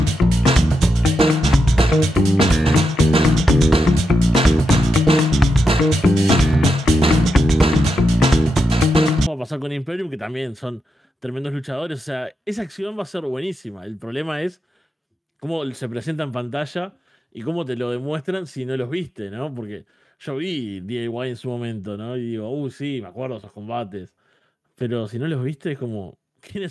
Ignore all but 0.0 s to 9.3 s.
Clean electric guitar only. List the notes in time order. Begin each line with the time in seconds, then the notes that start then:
Already playing: D#3
0.20 F3
0.45 C3
1.05 D#3
1.30 D#3
1.53 C#3
1.92 D#3
2.17 F3
2.39 C3
2.74 D#3
2.99 D#3
3.25 D#3
3.49 C#3
3.87 F3
4.10 F3
4.35 C3
4.70 C#3
4.96 D#3
5.19 D#3
5.42 C#3
5.80 D#3
6.04 F3
6.29 C3
6.63 C#3
6.88 D#3
7.11 D#3
7.35 C#3
7.73 D#3
7.98 F3
8.22 C3
8.58 muted clean electric guitar stroke
8.82 D#3
9.08 D#3